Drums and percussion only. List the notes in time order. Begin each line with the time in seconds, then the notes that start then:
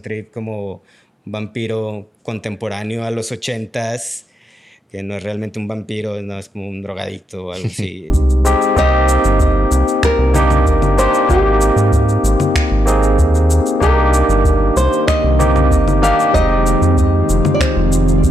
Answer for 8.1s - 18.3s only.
8.13 kick, shaker
8.30 shaker
8.46 shaker
8.62 shaker
8.77 kick, shaker
9.09 shaker
9.25 shaker
9.40 kick, shaker
9.72 shaker
9.88 shaker
10.03 finger snap, kick, shaker
10.35 low conga, shaker
10.50 low conga, shaker
10.66 kick, shaker
10.82 low conga, shaker
10.99 shaker
11.14 shaker
11.29 kick, shaker
11.61 shaker
11.77 shaker
11.92 kick, shaker
12.09 shaker
12.25 shaker
12.40 low conga, shaker
12.55 finger snap, kick, shaker
12.88 shaker
13.03 shaker
13.19 kick, shaker
13.35 shaker
13.50 shaker
13.66 shaker
13.82 kick, shaker
14.14 shaker
14.30 shaker
14.45 kick, shaker
14.77 shaker
14.93 shaker
15.08 finger snap, kick, shaker
15.40 low conga, shaker
15.56 low conga, shaker
15.71 kick, shaker
15.88 low conga, shaker
16.04 shaker
16.20 shaker
16.34 kick, shaker
16.67 shaker
16.82 shaker
16.97 kick, shaker
17.30 shaker
17.45 low conga, shaker
17.60 finger snap, kick, shaker
17.92 shaker
18.08 shaker
18.23 kick, shaker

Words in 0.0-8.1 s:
trip como vampiro contemporáneo a los ochentas que no es realmente un vampiro, no es como un drogadicto o algo así.